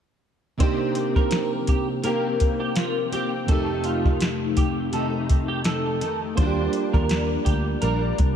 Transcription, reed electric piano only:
0.58 C3 A#3 D4 D#4
0.62 G4
3.46 F2 A3 C4
3.50 D#4 G4
6.35 A#3 D4 F4
6.40 F#4
6.47 G4

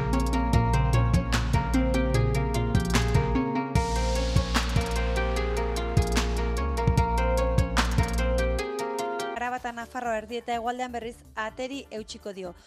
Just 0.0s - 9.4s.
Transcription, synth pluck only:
Already playing: A#2 C#3 F3
0.13 C4
0.33 C4
0.53 A#2
0.73 C#3
0.93 A#2
1.13 F3
1.34 A#2
1.54 C#3
1.74 C4
1.94 C4
2.14 A#2
2.35 C#3
2.56 A#2
2.75 F3
2.95 A#2
3.15 C#3
3.35 C4
3.55 C4

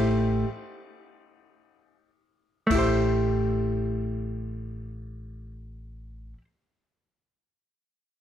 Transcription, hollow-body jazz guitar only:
Already playing: A3 E4 G4 C5
2.67 A3
2.71 E4 G4
2.78 C5

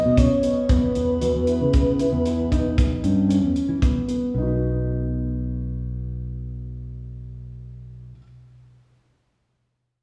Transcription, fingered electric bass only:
0.05 B2
0.69 E2
0.96 E2
1.22 E2
1.35 E2
1.61 C#3
2.13 E2
3.04 G2
3.43 E2
3.69 E3
4.34 B1

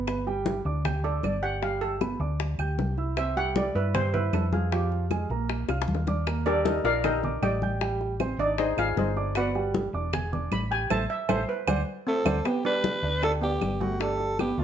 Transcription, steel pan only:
1.04 A4
1.25 D5
1.43 F#5
1.63 F5
1.81 A4
3.18 E5
3.37 F#5
3.57 D5
3.76 B4
3.95 C5
4.14 B4
4.34 A4
4.53 G#4
4.72 G4
6.46 D4 A4 A#4 D5
6.65 D#4 A4 A#4 D#5
6.85 F4 A#4 D5 F5
7.05 D#4 A4 A#4 D#5
7.43 G4 D5 D#5 G5
8.39 D4 D5
8.59 D#4 G#4 C5 D#5
8.79 F4 F5
8.98 D#4 G#4 C5 D#5
9.37 F#4 B4 D5 F#5
10.53 B5
10.72 G#5
10.91 A5
11.10 E5
11.30 C5
11.49 B4
12.07 C4
12.45 B3
12.65 D4
13.23 D4
13.41 B3
13.80 A3
14.00 D4
14.39 B3
14.59 A3

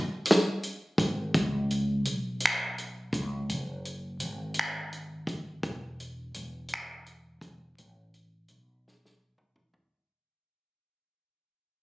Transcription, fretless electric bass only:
0.98 G#1
1.35 C#2
2.07 B1
3.13 C#2
3.49 F#1
4.21 G#1
5.64 E1
6.36 E1
7.42 E1
7.79 A1
8.50 B1

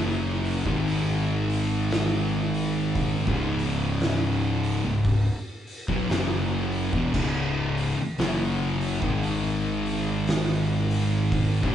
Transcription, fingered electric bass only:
Already playing: F#1
0.66 G#1
3.27 C#1
4.84 C#1
5.89 B1
6.10 F#1
6.93 E1
7.14 C#1
7.98 muted fingered electric bass stroke
8.19 F#1
9.02 G#1
11.64 C#1

